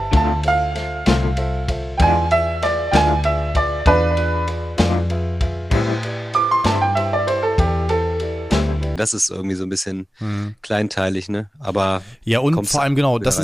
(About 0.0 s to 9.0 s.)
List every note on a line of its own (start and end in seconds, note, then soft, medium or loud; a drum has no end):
0.00 0.10 G1 medium
0.00 0.14 A5 medium
0.12 1.04 D2 medium
0.12 0.31 D3 medium
0.12 0.31 A3 medium
0.12 0.32 C4 medium
0.12 0.36 F4 medium
0.12 0.32 F4 medium
0.12 0.36 A4 medium
0.12 0.36 C5 medium
0.12 0.36 E5 medium
0.12 kick loud
0.12 ride medium
0.17 0.45 A5 medium
0.43 0.67 F4 medium
0.43 0.68 A4 medium
0.43 0.68 C5 soft
0.43 0.68 E5 medium
0.43 ride medium
0.48 1.66 F5 loud
0.75 0.98 F4 medium
0.75 0.98 A4 medium
0.75 0.99 C5 medium
0.75 0.99 E5 medium
0.75 snare soft
0.75 ride medium
1.05 1.97 C2 medium
1.05 1.26 D3 medium
1.05 1.26 A3 medium
1.05 1.25 C4 medium
1.05 1.29 F4 medium
1.05 1.25 F4 medium
1.05 1.29 A4 medium
1.05 1.29 C5 medium
1.05 1.30 E5 medium
1.05 snare loud
1.05 ride medium
1.37 1.60 F4 medium
1.37 1.61 A4 medium
1.37 1.61 C5 medium
1.37 1.61 E5 medium
1.37 ride medium
1.68 1.91 F4 medium
1.68 1.92 A4 medium
1.68 1.92 C5 medium
1.68 1.92 E5 medium
1.68 kick medium
1.68 ride medium
1.98 2.90 E2 medium
1.98 2.18 E3 medium
1.98 2.18 G#3 medium
1.98 2.19 D4 medium
1.98 2.22 F4 medium
1.98 2.23 G#4 medium
1.98 2.22 B4 medium
1.98 2.23 D5 medium
1.98 2.01 G5 medium
1.98 kick loud
1.98 ride medium
2.02 2.19 F4 medium
2.02 2.31 G#5 loud
2.31 2.54 F4 medium
2.31 2.54 G#4 soft
2.31 2.54 B4 medium
2.31 2.54 D5 medium
2.31 2.61 E5 loud
2.31 ride medium
2.61 2.85 F4 medium
2.61 2.85 G#4 medium
2.61 2.85 B4 medium
2.61 2.85 D5 medium
2.61 2.92 D5 medium
2.61 snare soft
2.61 ride medium
2.91 3.83 D2 loud
2.91 3.12 E3 medium
2.91 3.12 G#3 medium
2.91 3.11 D4 medium
2.91 3.11 F4 medium
2.91 3.16 F4 medium
2.91 3.16 G#4 soft
2.91 3.17 B4 medium
2.91 3.17 E5 medium
2.91 2.95 G5 medium
2.91 3.24 G#5 loud
2.91 snare loud
2.91 ride medium
3.24 3.47 F4 medium
3.24 3.47 G#4 medium
3.24 3.47 B4 medium
3.24 3.47 D5 medium
3.24 3.54 E5 medium
3.24 ride medium
3.54 3.78 F4 medium
3.54 3.78 G#4 medium
3.54 3.78 B4 medium
3.54 3.78 D5 medium
3.54 3.86 D5 medium
3.54 kick medium
3.54 ride medium
3.85 4.76 E2 medium
3.85 4.44 D4 medium
3.85 4.09 F4 medium
3.85 4.09 G#4 soft
3.85 4.09 B4 medium
3.85 4.47 B4 loud
3.85 4.09 F5 medium
3.85 kick loud
3.85 ride medium
4.17 4.40 F4 medium
4.17 4.40 G#4 medium
4.17 4.41 B4 medium
4.17 4.41 D5 medium
4.17 ride medium
4.47 4.71 F4 medium
4.47 4.71 G#4 medium
4.47 4.71 B4 medium
4.47 4.71 D5 medium
4.47 ride medium
4.77 5.69 F2 loud
4.77 4.98 E3 medium
4.77 4.98 G#3 medium
4.77 4.98 D4 medium
4.77 5.01 F4 medium
4.77 4.97 F4 medium
4.77 5.01 G#4 medium
4.77 5.02 B4 medium
4.77 5.02 D5 medium
4.77 snare loud
4.77 ride medium
5.10 5.33 F4 medium
5.10 5.33 G#4 medium
5.10 5.33 B4 medium
5.10 5.34 E5 medium
5.10 ride medium
5.40 5.64 F4 medium
5.40 5.64 G#4 medium
5.40 5.64 B4 medium
5.40 5.65 E5 medium
5.40 kick medium
5.40 ride medium
5.70 5.90 A2 medium
5.70 6.62 A2 medium
5.70 5.90 G3 medium
5.70 5.90 C4 medium
5.70 5.95 E4 medium
5.70 5.90 E4 medium
5.70 5.95 G4 medium
5.70 5.96 B4 medium
5.70 5.96 C5 medium
5.70 kick loud
5.70 crash loud
6.03 6.26 E4 medium
6.03 6.27 G4 medium
6.03 6.27 B4 medium
6.03 6.27 D5 medium
6.03 ride medium
6.33 6.57 E4 medium
6.33 6.57 G4 soft
6.33 6.57 B4 medium
6.33 6.57 C5 medium
6.33 6.49 D6 loud
6.33 ride medium
6.51 6.65 C6 medium
6.64 7.55 G2 medium
6.64 6.84 A2 soft
6.64 6.83 G3 medium
6.64 6.83 C4 medium
6.64 6.83 E4 medium
6.64 6.88 E4 medium
6.64 6.88 G4 soft
6.64 6.88 B4 soft
6.64 6.88 C5 medium
6.64 6.80 A5 medium
6.64 snare loud
6.64 ride medium
6.81 6.95 G5 medium
6.95 7.19 E4 medium
6.95 7.19 G4 medium
6.95 7.20 B4 medium
6.95 7.19 C5 medium
6.95 7.10 E5 medium
6.95 ride medium
7.13 7.27 D5 medium
7.26 7.50 E4 medium
7.26 7.50 G4 soft
7.26 7.50 B4 medium
7.26 7.42 C5 medium
7.26 7.50 D5 medium
7.26 ride medium
7.43 7.57 A4 medium
7.58 8.48 E2 medium
7.58 7.81 E4 medium
7.58 7.81 G4 medium
7.58 7.88 G4 medium
7.58 7.81 B4 medium
7.58 7.82 D5 medium
7.58 kick medium
7.58 ride medium
7.88 8.12 E4 medium
7.88 8.12 G4 soft
7.88 8.49 A4 medium
7.88 8.13 B4 medium
7.88 8.13 C5 medium
7.88 ride medium
8.20 8.43 E4 medium
8.20 8.43 G4 soft
8.20 8.44 B4 soft
8.20 8.44 D5 medium
8.20 ride medium
8.50 8.96 D2 medium
8.50 8.70 A2 medium
8.50 8.70 G3 medium
8.50 8.70 C4 medium
8.50 8.74 E4 medium
8.50 8.69 E4 medium
8.50 8.74 G4 soft
8.50 8.74 B4 soft
8.50 8.74 C5 medium
8.50 snare loud
8.50 ride medium
8.81 8.96 E4 medium
8.81 8.96 G4 medium
8.81 8.96 B4 medium
8.81 8.96 D5 medium
8.81 ride soft